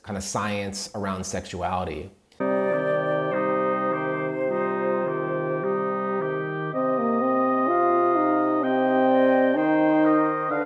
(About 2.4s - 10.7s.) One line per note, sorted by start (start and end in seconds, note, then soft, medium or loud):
2.40 6.38 C3 soft
2.40 2.74 G3 soft
2.40 2.76 C4 soft
2.40 2.75 D#4 soft
2.40 3.33 D5 medium
2.73 3.34 D#3 soft
2.73 3.33 D#4 soft
2.73 3.36 G4 soft
3.31 3.93 G3 soft
3.31 4.46 D#4 soft
3.31 3.95 D#4 soft
3.31 5.63 C5 soft
3.92 4.32 D#3 soft
3.92 4.33 G4 soft
4.48 5.07 G3 soft
4.48 5.09 D#4 soft
4.48 5.66 F4 soft
5.06 5.64 D#3 soft
5.06 5.66 G4 soft
5.62 6.22 G3 soft
5.62 6.23 D#4 soft
5.62 6.73 G4 soft
6.20 6.73 D#3 soft
6.20 6.73 G4 soft
6.73 9.58 C3 medium
6.73 7.00 C4 medium
6.73 7.72 D#5 soft
6.73 8.65 D#5 medium
6.98 7.23 A#3 medium
7.22 7.70 C4 medium
7.68 8.17 F4 medium
7.68 8.47 F5 soft
8.16 8.64 D#4 medium
8.62 9.58 C4 medium
8.62 9.06 G4 soft
8.62 9.11 D#5 soft
8.62 9.57 G5 soft
9.09 9.55 D5 soft
9.09 9.59 D#5 medium
9.56 10.50 D#3 soft
9.56 10.33 D#4 medium
9.56 10.51 C5 soft
9.56 10.08 C5 medium
9.56 10.07 G5 soft
10.05 10.52 A#4 medium
10.05 10.53 D#5 soft
10.49 10.66 D3 medium
10.49 10.66 D4 medium
10.49 10.66 B4 soft
10.49 10.66 B4 medium
10.49 10.66 F5 soft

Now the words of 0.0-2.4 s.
kind of science around sexuality.